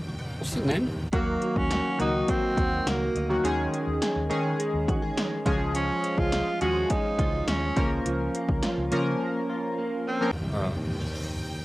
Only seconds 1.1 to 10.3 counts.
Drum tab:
HH |x-x-x-x-x-x-x-x-|x-x-x-x-x-x-x-x-|x-x-x-x-x-x-x-x-|x-x-x-x---------|
SD |----o-------o---|----o-------o---|----o-------o---|----o-----------|
BD |o--o----o-o-----|----------o---o-|---o----o-o---o-|---o------------|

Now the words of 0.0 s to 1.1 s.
O cinema?